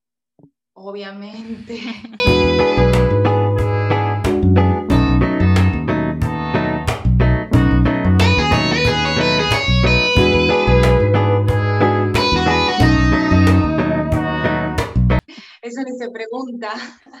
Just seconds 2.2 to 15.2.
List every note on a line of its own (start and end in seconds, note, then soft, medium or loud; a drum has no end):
2.20 3.89 B4 medium
2.25 2.42 E2 medium
2.25 4.19 G#3 medium
2.25 2.51 G#3 medium
2.25 2.51 D4 medium
2.25 4.20 D4 medium
2.25 2.52 E4 medium
2.25 4.21 F#4 medium
2.25 2.51 G#4 medium
2.25 cajon bass loud
2.44 2.57 E2 medium
2.59 2.80 E3 medium
2.59 2.80 B3 medium
2.59 2.80 D4 medium
2.59 2.81 G#4 medium
2.59 cajon slap soft
2.76 3.04 B1 medium
2.76 3.18 G#3 medium
2.76 3.17 D4 medium
2.76 3.18 E4 medium
2.76 3.18 G#4 medium
2.93 cajon slap loud
3.10 4.19 G#2 medium
3.25 3.46 E3 medium
3.25 3.46 B3 medium
3.25 3.47 D4 medium
3.25 3.47 G#4 loud
3.25 cajon slap soft
3.56 4.23 G#3 medium
3.56 4.23 D4 medium
3.56 4.23 E4 medium
3.56 4.23 G#4 loud
3.56 cajon bass medium
3.56 cajon slap soft
3.90 4.12 E3 medium
3.90 4.12 B3 medium
3.90 4.12 D4 medium
3.90 4.12 G#4 medium
3.90 cajon slap soft
4.24 4.90 G#3 medium
4.24 4.90 D4 medium
4.24 4.91 F#4 medium
4.24 cajon bass medium
4.24 cajon slap loud
4.43 4.69 F#2 medium
4.56 4.77 E3 medium
4.56 4.78 B3 medium
4.56 4.78 D4 medium
4.56 4.78 G#4 medium
4.56 cajon slap soft
4.89 5.05 B1 medium
4.89 7.48 A3 medium
4.89 5.16 A3 medium
4.89 5.15 B3 medium
4.89 7.49 C#4 medium
4.89 5.15 D#4 medium
4.89 7.50 D#4 medium
4.89 5.16 A4 loud
4.89 cajon bass loud
5.08 5.20 B1 medium
5.21 5.43 B2 medium
5.21 5.43 F#3 medium
5.21 5.43 A3 medium
5.21 5.44 D#4 medium
5.21 cajon slap soft
5.39 5.67 F#2 loud
5.39 5.81 A3 medium
5.39 5.80 B3 medium
5.39 5.80 D#4 medium
5.39 5.81 A4 loud
5.56 cajon slap loud
5.73 6.82 D#2 medium
5.88 6.09 B2 medium
5.88 6.09 F#3 medium
5.88 6.10 A3 medium
5.88 6.10 D#4 loud
5.88 cajon slap soft
6.22 6.88 A3 medium
6.22 6.88 B3 medium
6.22 6.88 D#4 medium
6.22 6.88 A4 loud
6.22 cajon bass medium
6.54 6.75 B2 medium
6.54 6.75 F#3 medium
6.54 6.76 A3 medium
6.54 6.76 D#4 medium
6.54 cajon slap soft
6.87 cajon bass medium
6.87 cajon slap loud
7.05 7.32 B1 medium
7.20 7.41 B2 medium
7.20 7.41 F#3 medium
7.20 7.42 A3 medium
7.20 7.42 D#4 medium
7.20 cajon slap soft
7.51 7.68 B1 medium
7.51 7.79 F#3 medium
7.51 10.12 A3 medium
7.51 7.79 B3 medium
7.51 10.12 C#4 medium
7.51 10.13 D#4 medium
7.51 7.79 D#4 medium
7.51 7.79 F#4 medium
7.51 cajon bass loud
7.71 7.84 B1 medium
7.86 8.07 B2 medium
7.86 8.07 F#3 medium
7.86 8.07 A3 medium
7.86 8.07 D#4 medium
7.86 cajon slap soft
8.03 8.31 F#2 medium
8.03 8.45 F#3 medium
8.03 8.44 B3 medium
8.03 8.44 D#4 medium
8.03 8.45 F#4 medium
8.20 8.37 B4 medium
8.20 cajon slap loud
8.37 9.46 D#2 medium
8.37 8.52 G#4 medium
8.51 8.72 B2 medium
8.51 8.73 F#3 medium
8.51 8.73 A3 medium
8.51 8.73 D#4 medium
8.51 8.70 C#5 medium
8.51 cajon bass medium
8.73 8.86 B4 medium
8.85 9.51 B3 medium
8.85 9.51 D#4 medium
8.85 9.03 G#4 medium
8.85 9.51 B4 medium
8.85 cajon bass medium
9.05 9.19 C#5 medium
9.17 9.38 B2 medium
9.17 9.39 F#3 medium
9.17 9.39 A3 medium
9.17 9.39 D#4 medium
9.17 cajon slap soft
9.21 9.37 B4 medium
9.39 9.52 G#4 medium
9.51 9.84 C#5 medium
9.51 cajon bass medium
9.51 cajon slap loud
9.68 9.95 B1 medium
9.83 10.04 B2 medium
9.83 10.05 F#3 medium
9.83 10.05 A3 medium
9.83 10.05 D#4 medium
9.83 11.79 B4 loud
9.83 cajon slap soft
10.15 10.31 E2 medium
10.15 11.77 G#3 medium
10.15 10.43 G#3 medium
10.15 11.78 D4 medium
10.15 10.43 D4 medium
10.15 10.42 E4 medium
10.15 11.79 F#4 medium
10.15 10.43 G#4 medium
10.15 cajon bass loud
10.34 10.47 E2 medium
10.49 10.70 E3 medium
10.49 10.70 B3 medium
10.49 10.71 D4 medium
10.49 10.71 G#4 medium
10.49 cajon slap soft
10.67 10.94 B1 medium
10.67 11.08 G#3 medium
10.67 11.08 D4 medium
10.67 11.08 E4 medium
10.67 11.08 G#4 loud
10.83 cajon slap loud
11.00 12.09 G#2 medium
11.14 11.36 E3 medium
11.14 11.36 B3 medium
11.14 11.36 D4 medium
11.14 11.36 G#4 medium
11.14 cajon slap soft
11.47 12.14 G#3 medium
11.47 12.14 D4 medium
11.47 12.14 E4 medium
11.47 12.14 G#4 loud
11.47 cajon bass medium
11.80 12.02 E3 medium
11.80 12.80 G#3 medium
11.80 12.02 B3 medium
11.80 12.80 D4 soft
11.80 12.02 D4 medium
11.80 12.81 F#4 medium
11.80 12.03 G#4 loud
11.80 cajon slap soft
12.14 12.33 B4 loud
12.14 cajon bass medium
12.14 cajon slap loud
12.32 12.59 E2 medium
12.36 12.49 F#4 medium
12.46 12.67 E3 medium
12.46 12.68 B3 medium
12.46 12.68 D4 medium
12.46 12.68 G#4 medium
12.46 cajon slap soft
12.51 12.66 B4 medium
12.68 12.83 F#4 medium
12.78 12.95 B1 medium
12.78 15.19 A3 medium
12.78 13.06 A3 medium
12.78 13.05 B3 medium
12.78 15.19 C#4 medium
12.78 13.05 D#4 medium
12.78 15.19 D#4 medium
12.78 13.06 A4 medium
12.78 cajon bass loud
12.83 14.75 D#4 medium
12.98 13.11 B1 medium
13.12 13.33 B2 medium
13.12 13.34 F#3 medium
13.12 13.34 A3 medium
13.12 13.34 D#4 medium
13.12 cajon slap soft
13.31 13.58 F#2 loud
13.31 13.72 A3 medium
13.31 13.72 B3 medium
13.31 13.72 D#4 medium
13.31 13.72 A4 medium
13.47 cajon slap loud
13.64 14.72 D#2 medium
13.78 13.99 B2 medium
13.78 14.00 F#3 medium
13.78 14.00 A3 medium
13.78 14.00 D#4 loud
13.78 cajon slap soft
14.12 14.78 F#3 medium
14.12 14.78 B3 medium
14.12 14.78 D#4 medium
14.12 14.78 F#4 loud
14.12 cajon bass medium
14.44 14.65 B2 medium
14.44 14.66 F#3 medium
14.44 14.66 A3 medium
14.44 14.66 D#4 loud
14.44 cajon slap soft
14.78 cajon bass medium
14.78 cajon slap loud
14.96 15.19 B1 medium
15.10 15.19 B2 medium
15.10 15.19 F#3 medium
15.10 15.19 A3 medium
15.10 15.19 D#4 medium
15.10 cajon slap soft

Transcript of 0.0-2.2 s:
Obviamente,